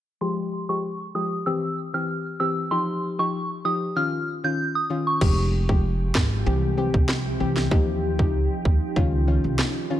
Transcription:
0.21 synth pluck F3 G#3 G4, synth bell C6
0.69 synth pluck F3 G#3 G4, synth bell C#6
1.15 synth pluck F3 G#3 G4, synth bell D#6
1.46 synth pluck E3 C4 G4, synth bell E6
1.94 synth pluck E3 C4 G4, synth bell F6
2.40 synth pluck E3 C4 G4, synth bell E6
2.71 synth pluck F3 D#4 G4, synth bell C6
3.19 synth pluck F3 D#4 G4, synth bell C#6
3.65 synth pluck F3 D#4 G4, synth bell D#6
3.96 synth pluck D#3 C#4 F4, synth bell F6
4.44 synth pluck D#3 C#4 F4, synth bell G6
4.75 synth bell D#6
4.90 synth pluck D#3 C#4 F4
5.07 synth bell C#6
5.21 upright bass F1, synth pluck F3 G#3 G4, ambient pad F3 G#3 G4, kick, crash
5.69 synth pluck F3 G#3 G4, kick
6.15 upright bass G#1, kick, cross-stick, snare
6.46 upright bass C2, synth pluck E3 C4 G4, ambient pad E3 C4
6.77 synth pluck E3 C4 G4
6.94 upright bass C2, kick
7.09 cross-stick, snare
7.40 upright bass C2, synth pluck E3 C4 G4
7.57 snare
7.71 upright bass D#2, synth pluck F3 D#4 G4, ambient pad F3 D#4 G4, kick
8.19 upright bass C#2, synth pluck F3 D#4 G4, kick
8.65 upright bass D#2, kick
8.96 upright bass C#2, synth pluck D#3 C#4 F4, ambient pad D#3 C#4 F4, kick
9.27 synth pluck D#3 C#4 F4
9.44 upright bass C2
9.59 cross-stick, snare
9.90 synth pluck D#3 C#4 F4

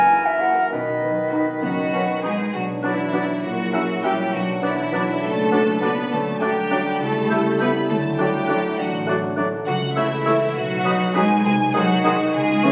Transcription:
Already playing: double bass section F#1, cello section F#2, harp F#2, bassoon E3, oboe A#4, flute G#5
0.11 french horn section A#3 E4, harp E4
0.26 flute E5
0.40 french horn section A#3 E4, viola section E4, violin section A#4 C#5, harp A#4 C#5, flute F#5
0.71 double bass section B1, cello section B2, harp B2, bassoon D#3, oboe B4, flute D#5
1.02 harp F#3, french horn section B3 D#4
1.32 french horn section B3 D#4, viola section D#4, harp D#4, violin section F#4 B4
1.62 double bass section F#1, cello section F#2 F#3, viola section B3, violin section F#4 F#5, harp D#5
1.92 french horn section B3 D#4, viola section C#4, harp B4
2.23 harp F#3, cello section G#3, french horn section B3 D#4, viola section D#4, violin section F#4 G#4 B4 G#5
2.53 double bass section B1, harp B2, cello section F#3, french horn section F#3 D4, violin section F#4 F#5
2.83 cello section E3, viola section F#3 D4, bassoon B3, harp B3, violin section E4 E5, oboe D5, flute F#6
3.12 viola section F#3 D4, bassoon B3, harp F#4 D5, oboe D5, flute F#6
3.43 double bass section A#1, harp A#2, cello section F#3, french horn section E4, violin section F#4 F#5
3.73 viola section F#3 E4, harp C#4, bassoon C#4, oboe E5, flute F#6
4.03 viola section F#3 E4, cello section G3, bassoon C#4, harp F#4 E5, violin section G4 G5, oboe E5, flute F#6
4.32 double bass section B1, harp B2, cello section F#3, french horn section D4, violin section F#4 F#5
4.62 cello section E3, viola section F#3 D4, bassoon B3, harp B3, violin section E4 E5, oboe D5, flute F#6
4.92 viola section F#3 D4, bassoon B3, harp F#4, oboe D5, flute F#6
5.22 double bass section F#1, cello section A3, violin section A4 A5, harp D5
5.52 viola section F#3 D4, bassoon B3, harp F#4, oboe D5, flute F#6
5.81 viola section F#3 D4, bassoon B3, harp B3, cello section B3, violin section B4 B5, oboe D5, flute F#6
6.11 double bass section D2, harp D3, french horn section F#3, cello section A3, violin section A4 A5
6.41 viola section F#3 D4, cello section G3, bassoon A3, harp A3, violin section G4 G5, oboe D5, flute F#6
6.71 viola section F#3 D4, bassoon A3, harp F#4 D5, oboe D5, flute F#6
6.93 violin section B5
7.00 double bass section C#2, harp C#3, french horn section G3 E4, cello section A3, violin section A4 A5
7.30 viola section G3 E4, bassoon A3, oboe E5, flute G6
7.59 viola section G3 E4, bassoon A3, cello section B3, harp G4 E5, violin section B4 B5, oboe E5, flute G6
7.88 double bass section D2, harp D3, french horn section F#3, cello section A3, violin section A4 A5
8.18 viola section F#3 D4, cello section G3, bassoon A3, harp A3, violin section G4 G5, oboe D5, flute F#6
8.48 viola section F#3 D4, bassoon A3, harp F#4, oboe D5, flute F#6
8.78 double bass section A1, cello section F#3, french horn section D4, violin section F#4 F#5, harp D5
9.07 viola section F#3 D4, bassoon A3, harp F#4, oboe D5, flute F#6
9.36 viola section F#3 D4, bassoon A3, harp A3, oboe D5, flute F#6
9.66 double bass section C#2, harp C#3, cello section F#3, violin section F#4 F#5
9.96 cello section E3, french horn section A3 E4, bassoon A3, viola section A3 E4, harp A3, violin section E4 E5, oboe C#5, flute E6
10.25 french horn section A3 E4, bassoon A3, viola section A3 E4, harp E4 E5, oboe C#5, flute E6
10.55 double bass section B1, harp B2, cello section F#3, violin section F#4 F#5
10.84 bassoon F#3, french horn section F#3 D#4, viola section F#3 D#4, harp F#3, oboe B4, flute D#6
11.14 bassoon F#3, viola section F#3 D#4, french horn section F#3 D#4, cello section G#3, harp D#4 B4, violin section G#4 G#5, oboe B4, flute D#6
11.44 double bass section C2, harp C3, cello section G#3, violin section G#4 G#5
11.74 bassoon D#3, cello section F#3, french horn section G#3 D#4, viola section G#3 D#4, harp G#3, violin section F#4 F#5, oboe G#4, flute D#6
12.04 bassoon D#3, french horn section G#3 D#4, viola section G#3 D#4, harp D#4 D#5, oboe G#4, flute D#6
12.33 double bass section C#2, harp C#3, cello section G#3, violin section G#4 G#5
12.63 bassoon E3, viola section E3 C#4, harp G#3, french horn section G#3 E4, oboe G#4, flute C#6

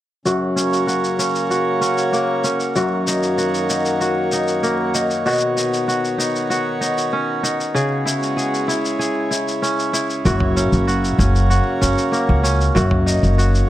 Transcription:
0.25 kora F#2 F#4, harmonium C#3, shaker
0.56 harmonium A#3, kora C#4, shaker
0.65 harmonium C#5
0.72 harmonium F#4, shaker
0.87 kora F#4, shaker
1.04 shaker
1.19 kora C#4, shaker
1.35 shaker
1.50 kora F#4, shaker
1.81 kora C#4, shaker
1.98 shaker
2.13 kora A#3, shaker
2.44 kora C#4, shaker
2.60 shaker
2.75 harmonium F#2, kora F#2 F#4, shaker
2.94 harmonium D#3
3.07 kora D#4, shaker
3.23 shaker
3.38 kora F#4, shaker
3.54 shaker
3.70 kora D#4, shaker
3.85 shaker
4.01 kora F#4, shaker
4.32 kora D#4, shaker
4.48 shaker
4.63 kora A#3, shaker
4.94 kora D#4, shaker
5.10 shaker
5.26 kora B2 F#4, shaker
5.28 shaker
5.30 shaker
5.32 shaker
5.35 shaker
5.37 shaker
5.40 shaker
5.57 kora D#4, shaker
5.63 harmonium B3
5.73 shaker
5.88 kora F#4, shaker
6.05 shaker
6.18 kora D#4, shaker
6.36 shaker
6.50 kora F#4, shaker
6.81 kora D#4, shaker
6.98 shaker
7.13 kora C#4
7.43 kora D#4, shaker
7.60 shaker
7.74 harmonium C#3, kora C#3 G#4, shaker
8.05 kora E4, shaker
8.18 harmonium G#3
8.23 shaker
8.37 kora G#4, shaker
8.54 shaker
8.68 kora E4, shaker
8.73 harmonium E4
8.85 shaker
8.99 kora G#4, shaker
9.31 kora E4, shaker
9.48 shaker
9.62 kora C#4, shaker
9.79 shaker
9.93 kora E4, shaker
10.10 shaker
10.25 upright bass F#1, kora F#2 F#4, shaker
10.40 mid tom
10.55 harmonium A#3, kora C#4, shaker
10.72 upright bass F#1, harmonium F#4, shaker
10.87 kora F#4, shaker
11.04 shaker
11.19 upright bass F#1, kora C#4, mid tom, shaker
11.35 shaker
11.50 kora F#4, shaker
11.81 upright bass F#1, kora C#4, shaker
11.98 shaker
12.12 kora A#3, shaker
12.29 upright bass C#2
12.43 kora C#4, shaker
12.61 shaker
12.75 upright bass F#1, kora F#2 F#4, harmonium D#3, shaker
12.91 mid tom
13.06 kora D#4, shaker
13.23 upright bass F#1, shaker
13.38 kora F#4, shaker
13.55 shaker

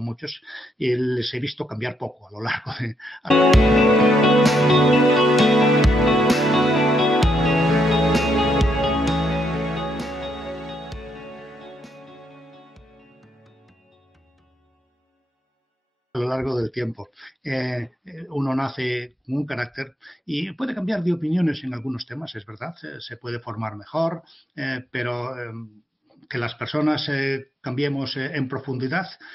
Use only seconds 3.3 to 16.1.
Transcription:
Already playing: analog synth pad E3 A3 C#4 F#4 C#5, clean electric guitar E3 A3 C#4
3.31 clean electric guitar F#4
3.52 analog synth pad D3 B3 B4, clean electric guitar A3 F#4, kick, ride
3.77 clean electric guitar D4
4.00 clean electric guitar A3
4.24 clean electric guitar F#4
4.45 clean electric guitar D4, snare, ride, tambourine
4.70 clean electric guitar F#4
4.93 clean electric guitar D4
5.16 clean electric guitar F#4
5.36 clean electric guitar A3 F#4, analog synth pad E4, ride
5.62 clean electric guitar D4
5.84 clean electric guitar A3, kick
6.07 clean electric guitar F#4
6.30 clean electric guitar D4, snare, ride, tambourine
6.54 clean electric guitar F#4
6.76 clean electric guitar D4
6.99 clean electric guitar F#4
7.22 analog synth pad C#2 E3 A3 C#4 G#4 C#5, clean electric guitar E3 G#4, kick, ride
7.45 clean electric guitar C#4
7.69 clean electric guitar A3
7.91 clean electric guitar G#4
8.15 clean electric guitar C#4, snare, ride, tambourine
8.38 clean electric guitar G#4
8.61 clean electric guitar C#4, kick
8.84 clean electric guitar G#4
9.06 clean electric guitar E3 G#4, analog synth pad F#4, ride
9.30 clean electric guitar C#4
9.54 clean electric guitar A3
9.77 clean electric guitar G#4
9.99 clean electric guitar C#4, snare, ride, tambourine
10.22 clean electric guitar G#4
10.46 clean electric guitar C#4
10.69 clean electric guitar G#4
10.92 analog synth pad D3 C#4, clean electric guitar A3 F#4, kick, ride
11.15 clean electric guitar C#4
11.38 clean electric guitar A3
11.61 clean electric guitar F#4
11.84 clean electric guitar C#4, snare, ride, tambourine
12.07 clean electric guitar F#4
12.30 clean electric guitar C#4
12.53 clean electric guitar F#4
12.76 clean electric guitar A3 F#4, kick, high tom
12.99 clean electric guitar C#4
13.23 clean electric guitar A3, mid tom
13.46 clean electric guitar F#4, mid tom
13.68 clean electric guitar C#4, mid tom
13.92 clean electric guitar F#4
14.14 clean electric guitar C#4, floor tom
14.38 clean electric guitar F#4, floor tom

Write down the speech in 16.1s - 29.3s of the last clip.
lo largo del tiempo. Eh, uno nace con un carácter y puede cambiar de opiniones en algunos temas, es verdad, se puede formar mejor, eh, pero que las personas eh, cambiemos eh, en profundidad